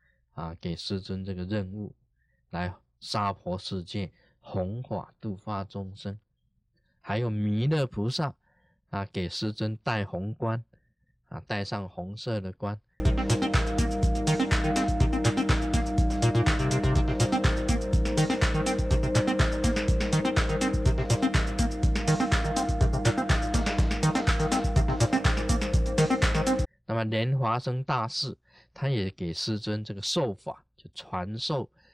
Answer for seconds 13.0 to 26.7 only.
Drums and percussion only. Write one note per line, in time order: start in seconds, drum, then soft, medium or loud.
13.05 kick loud
13.05 closed hi-hat medium
13.05 shaker soft
13.18 snare soft
13.30 snare medium
13.30 closed hi-hat medium
13.30 open hi-hat loud
13.30 shaker medium
13.42 shaker soft
13.54 kick loud
13.54 snare loud
13.54 clap loud
13.54 closed hi-hat medium
13.54 shaker soft
13.67 shaker soft
13.78 kick medium
13.78 closed hi-hat medium
13.78 open hi-hat medium
13.78 shaker medium
13.91 shaker soft
14.03 kick loud
14.03 closed hi-hat medium
14.03 shaker soft
14.15 closed hi-hat soft
14.15 shaker soft
14.27 open hi-hat loud
14.27 open hi-hat medium
14.27 shaker medium
14.40 shaker soft
14.52 kick loud
14.52 snare loud
14.52 clap loud
14.52 closed hi-hat medium
14.52 shaker soft
14.64 shaker soft
14.76 snare loud
14.76 closed hi-hat medium
14.76 open hi-hat medium
14.76 shaker medium
14.88 kick medium
14.88 closed hi-hat soft
14.88 shaker soft
15.00 kick loud
15.00 closed hi-hat medium
15.00 shaker soft
15.13 shaker soft
15.25 clap medium
15.25 closed hi-hat medium
15.25 open hi-hat loud
15.25 shaker medium
15.37 shaker soft
15.49 kick loud
15.49 snare loud
15.49 clap loud
15.49 closed hi-hat medium
15.49 shaker soft
15.62 shaker soft
15.74 kick medium
15.74 snare soft
15.74 closed hi-hat medium
15.74 open hi-hat medium
15.74 shaker medium
15.86 shaker soft
15.98 kick loud
15.98 closed hi-hat medium
15.98 shaker soft
16.10 snare soft
16.10 shaker soft
16.22 closed hi-hat medium
16.22 open hi-hat loud
16.22 shaker medium
16.35 shaker soft
16.47 kick loud
16.47 snare loud
16.47 clap loud
16.47 closed hi-hat medium
16.47 shaker soft
16.59 closed hi-hat soft
16.59 shaker soft
16.71 closed hi-hat medium
16.71 open hi-hat medium
16.71 shaker medium
16.83 kick medium
16.83 shaker soft
16.96 kick loud
16.96 closed hi-hat medium
16.96 shaker soft
17.08 snare soft
17.20 snare medium
17.20 closed hi-hat medium
17.20 open hi-hat loud
17.20 shaker medium
17.32 shaker soft
17.44 kick loud
17.44 snare loud
17.44 clap loud
17.44 closed hi-hat medium
17.44 shaker soft
17.57 shaker soft
17.69 kick medium
17.69 closed hi-hat medium
17.69 open hi-hat medium
17.69 shaker medium
17.81 shaker soft
17.93 kick loud
17.93 closed hi-hat medium
17.93 shaker soft
18.05 snare medium
18.05 closed hi-hat soft
18.05 shaker soft
18.17 open hi-hat loud
18.17 open hi-hat medium
18.17 shaker medium
18.30 snare soft
18.30 shaker soft
18.42 kick loud
18.42 snare loud
18.42 clap loud
18.42 closed hi-hat medium
18.42 shaker soft
18.54 shaker soft
18.66 snare soft
18.66 closed hi-hat medium
18.66 open hi-hat medium
18.66 shaker medium
18.79 kick medium
18.79 closed hi-hat soft
18.79 shaker soft
18.91 kick loud
18.91 closed hi-hat medium
18.91 shaker soft
19.03 shaker soft
19.15 clap medium
19.15 closed hi-hat medium
19.15 open hi-hat loud
19.15 shaker medium
19.28 shaker soft
19.39 kick loud
19.39 snare loud
19.39 clap loud
19.39 closed hi-hat medium
19.39 shaker soft
19.52 shaker soft
19.64 kick medium
19.64 snare soft
19.64 closed hi-hat medium
19.64 open hi-hat medium
19.64 shaker medium
19.76 snare medium
19.76 shaker soft
19.88 kick loud
19.88 closed hi-hat medium
19.88 shaker soft
20.00 snare soft
20.00 snare medium
20.00 shaker soft
20.13 closed hi-hat medium
20.13 open hi-hat loud
20.13 shaker medium
20.25 shaker soft
20.37 kick loud
20.37 snare loud
20.37 clap loud
20.37 closed hi-hat medium
20.37 shaker soft
20.49 closed hi-hat soft
20.49 shaker soft
20.61 snare soft
20.61 closed hi-hat medium
20.61 open hi-hat medium
20.61 shaker medium
20.74 kick medium
20.74 shaker soft
20.86 kick loud
20.86 closed hi-hat medium
20.86 shaker soft
20.98 snare soft
21.10 snare medium
21.10 closed hi-hat medium
21.10 open hi-hat loud
21.10 shaker medium
21.23 shaker soft
21.35 kick loud
21.35 snare loud
21.35 clap loud
21.35 closed hi-hat medium
21.35 shaker soft
21.47 shaker soft
21.59 kick medium
21.59 closed hi-hat medium
21.59 open hi-hat medium
21.59 shaker medium
21.71 shaker soft
21.83 kick loud
21.83 closed hi-hat medium
21.83 shaker soft
21.96 snare medium
21.96 closed hi-hat soft
21.96 shaker soft
22.08 open hi-hat medium
22.08 open hi-hat loud
22.08 shaker medium
22.20 snare soft
22.20 shaker soft
22.32 kick loud
22.32 snare loud
22.32 clap loud
22.32 closed hi-hat medium
22.32 shaker soft
22.45 shaker soft
22.56 snare soft
22.56 closed hi-hat medium
22.56 open hi-hat medium
22.56 shaker medium
22.69 kick medium
22.69 closed hi-hat soft
22.69 shaker soft
22.81 kick loud
22.81 closed hi-hat medium
22.81 shaker soft
22.93 shaker soft
23.05 clap medium
23.05 closed hi-hat medium
23.05 open hi-hat loud
23.05 shaker medium
23.18 shaker soft
23.30 kick loud
23.30 snare loud
23.30 clap loud
23.30 closed hi-hat medium
23.30 shaker soft
23.42 shaker soft
23.54 kick medium
23.54 snare loud
23.54 closed hi-hat medium
23.54 open hi-hat medium
23.54 shaker medium
23.66 snare loud
23.66 snare medium
23.66 closed hi-hat medium
23.66 shaker soft
23.78 kick loud
23.78 snare loud
23.78 closed hi-hat medium
23.78 shaker soft
23.91 snare medium
23.91 shaker soft
24.03 snare soft
24.03 closed hi-hat medium
24.03 open hi-hat loud
24.03 shaker medium
24.15 snare loud
24.15 closed hi-hat medium
24.15 shaker soft
24.27 kick loud
24.27 clap loud
24.27 shaker soft
24.39 snare soft
24.39 closed hi-hat medium
24.39 shaker soft
24.52 snare loud
24.52 snare soft
24.52 closed hi-hat medium
24.52 open hi-hat medium
24.52 shaker medium
24.64 kick medium
24.64 shaker soft
24.76 kick loud
24.76 closed hi-hat medium
24.76 shaker soft
24.88 snare soft
25.00 snare medium
25.00 closed hi-hat medium
25.00 open hi-hat loud
25.00 shaker medium
25.13 snare soft
25.13 shaker soft
25.25 kick loud
25.25 snare loud
25.25 snare medium
25.25 clap loud
25.25 closed hi-hat medium
25.25 shaker soft
25.37 snare medium
25.37 shaker soft
25.49 kick medium
25.49 closed hi-hat medium
25.49 open hi-hat medium
25.49 shaker medium
25.61 snare medium
25.61 shaker soft
25.73 kick loud
25.73 closed hi-hat medium
25.73 shaker soft
25.86 closed hi-hat soft
25.86 shaker soft
25.98 snare medium
25.98 open hi-hat medium
25.98 open hi-hat loud
25.98 shaker medium
26.10 shaker soft
26.22 kick loud
26.22 snare loud
26.22 clap loud
26.22 closed hi-hat medium
26.22 shaker soft
26.35 snare medium
26.35 shaker soft
26.47 snare soft
26.47 closed hi-hat medium
26.47 open hi-hat medium
26.47 shaker medium
26.59 kick medium
26.59 closed hi-hat soft
26.59 shaker soft